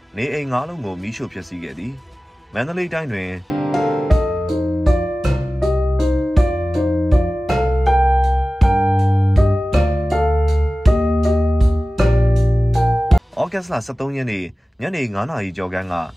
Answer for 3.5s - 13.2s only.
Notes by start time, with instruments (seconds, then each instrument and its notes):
Already playing: grand piano D3 G3 D4 G4 A#4 D5 G5, harmonium G3 A#3 C4
3.74 grand piano A4 F5, ride
4.10 upright bass F2, grand piano A4 D#5, kick, closed hi-hat
4.48 grand piano D#4 C5, closed hi-hat
4.86 grand piano F4 D5, kick, closed hi-hat
5.23 upright bass C2, cross-stick, closed hi-hat
5.62 grand piano G4 D#5, closed hi-hat
5.99 grand piano D#4 C5, closed hi-hat
6.36 upright bass F2, grand piano F4 D5, kick, closed hi-hat
6.74 grand piano D#4 C5, closed hi-hat
7.11 grand piano F4 D5, kick, closed hi-hat
7.48 upright bass C2, grand piano A4 F5, cross-stick, closed hi-hat
7.86 grand piano A#4 G5, closed hi-hat
8.23 closed hi-hat
8.61 upright bass G2, grand piano A#4 G5, kick, closed hi-hat
8.99 closed hi-hat
9.36 grand piano G4 D#5, kick, closed hi-hat
9.72 upright bass D2, grand piano F4 D5, cross-stick, closed hi-hat
10.10 grand piano A4 F5, closed hi-hat
10.48 closed hi-hat
10.85 upright bass D#2, grand piano G4 D#5, kick, closed hi-hat
11.23 grand piano G4 D#5, closed hi-hat
11.61 kick, closed hi-hat
11.98 upright bass A#1, grand piano G4 D5, cross-stick, closed hi-hat
12.36 closed hi-hat
12.74 grand piano A#4 G5, closed hi-hat
13.09 upright bass F2, harmonium D#3 F3 A3 C4 F4, grand piano F3 A4 F5, kick, closed hi-hat